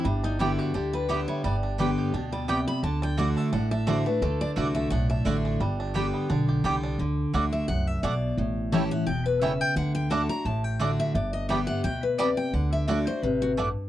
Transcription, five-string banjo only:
X:1
M:4/4
L:1/8
Q:"Swing" 1/4=173
K:G
V:1 name="Five-string banjo"
G, D G, G D G, B, G, | G, D G, G D G, B, G, | D D A, D D D A, D | A, D A, D D D D D |
G, D G, B, D G B, D | z2 [A,D] z3 [A,D] z | z2 [G,^CE] z3 [G,CE] z | z2 [A,D] z3 [A,D] z |
z2 [G,B,D] z3 [G,B,D] z | z2 [A,D] z3 [A,D] z |]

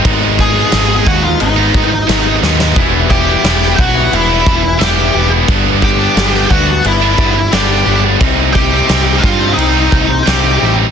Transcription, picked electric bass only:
X:1
M:4/4
L:1/8
Q:1/4=88
K:Glyd
V:1 name="Picked electric bass" clef=bass
^G,,,2 G,,, ^D,, G,,, G,,, G,,, D,, | E,,,2 E,,, B,,, E,,, E,,, E,,, E,,, | G,,,2 G,,, D,, G,,, G,,, G,,, G,,, | =C,,2 C,, G,, C,, C,, C,, A,,, |]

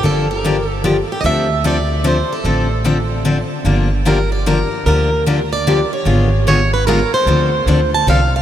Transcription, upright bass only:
X:1
M:3/4
L:1/8
Q:"Swing" 1/4=149
K:Dm
V:1 name="Upright bass" clef=bass
G,,,6 | D,,6 | A,,,6 | G,,,6 |
D,,6 | ^G,,,6 | D,,2 D,,2 C,,2 |]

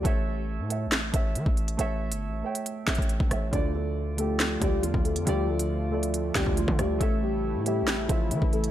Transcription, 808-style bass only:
X:1
M:4/4
L:1/16
Q:1/4=138
K:Dm
V:1 name="808-style bass" clef=bass
A,,,4- A,,, A,,2- A,,/2 A,,,2- A,,,/2 A,,,2 E, A,,,3 | A,,,3 G,,,3/2 A,,,3/2 z4 A,,, A,,,2 A,,, A,,,2 | D,,8- D,,2 ^C,,2 E,, D,,2 F,, | D,,8- D,,2 D,, D,,2 D, D,,2 |
A,,,4- A,,, A,,2- A,,/2 A,,,2- A,,,/2 A,,,2 E, A,,,3 |]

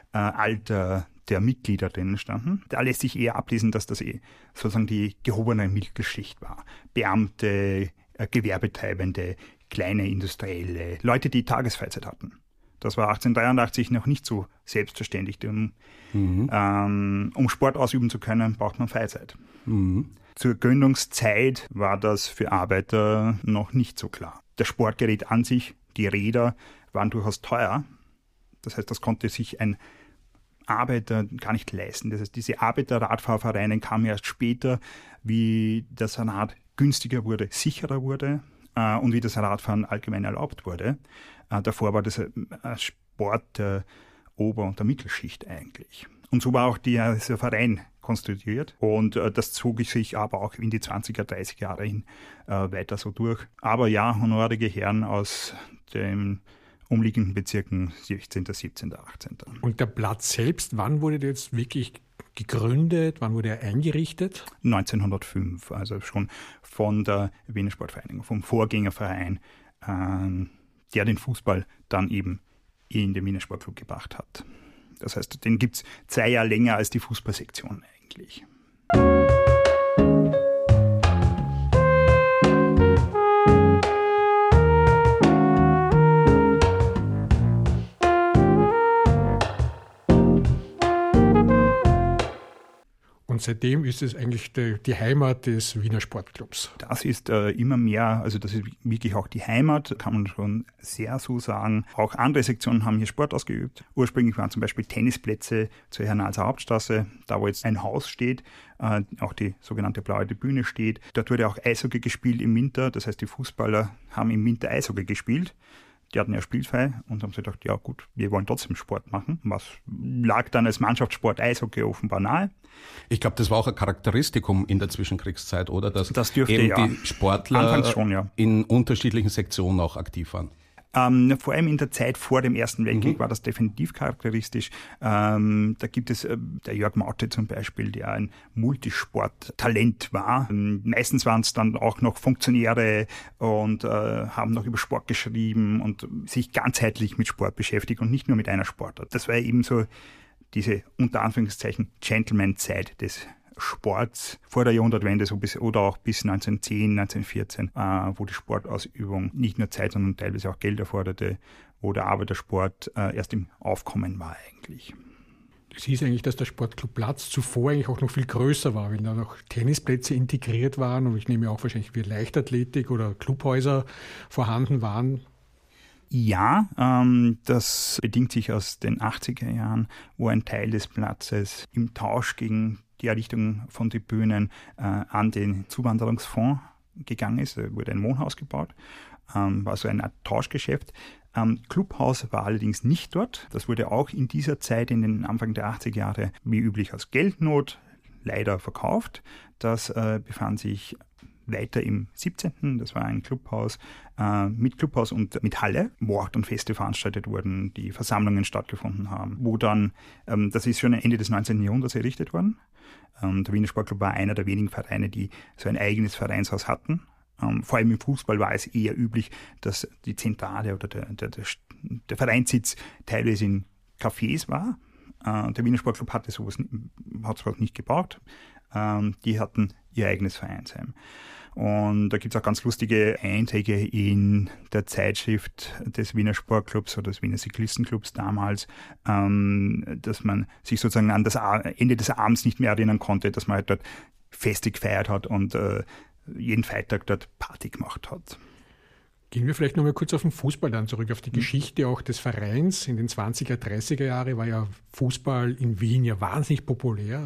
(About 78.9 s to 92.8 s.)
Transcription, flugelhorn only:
X:1
M:4/4
L:1/16
Q:"Swing 16ths" 1/4=86
K:Bbm
V:1 name="Flugelhorn"
d8 z8 | c6 B2 A4 A4 | B4 G4 B6 z2 | z4 F2 =G A B2 B,2 z4 |
z4 F2 =G A c2 F2 z4 |]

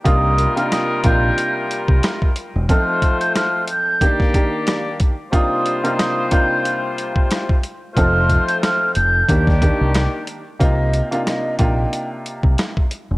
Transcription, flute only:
X:1
M:4/4
L:1/16
Q:"Swing 16ths" 1/4=91
K:Cdor
V:1 name="Flute"
e'3 f' e'2 g'3 z6 z | f'3 g' f'2 g'3 z6 z | e'3 f' e'2 g'3 z6 z | f'3 g' f'2 g'3 z6 z |
e3 f e2 g3 z6 z |]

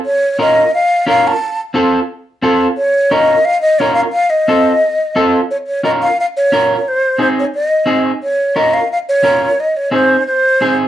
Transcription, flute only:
X:1
M:4/4
L:1/8
Q:1/4=176
K:Bbm
V:1 name="Flute"
d2 e2 f2 f =a- | =a z6 z | d2 e2 f e d f | f e6 z |
d d e f f d3 | c2 c d e3 z | d2 e f f d3 | e d c2 c3 z |]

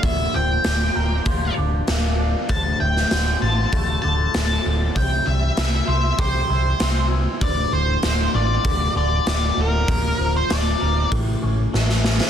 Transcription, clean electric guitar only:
X:1
M:4/4
L:1/8
Q:1/4=98
K:Dm
V:1 name="Clean electric guitar"
B,, F, D B F D B, D | D,, A,, D, F A, D, A,, D, | C, G, E c G E C E | D,, A,, D, F2 D, A,, D, |
B,, F, D B A,, ^C A, C |]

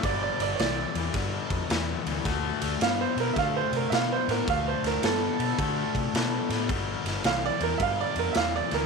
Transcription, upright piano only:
X:1
M:4/4
L:1/8
Q:"Swing" 1/4=108
K:Gmix
V:1 name="Upright piano"
(3d d d [^cd]4 z2 | z2 (3f c _B (3[ef] c B (3[ef] c B | (3f c _B A6 | z2 (3f d _B (3[ef] d B (3[ef] d B |]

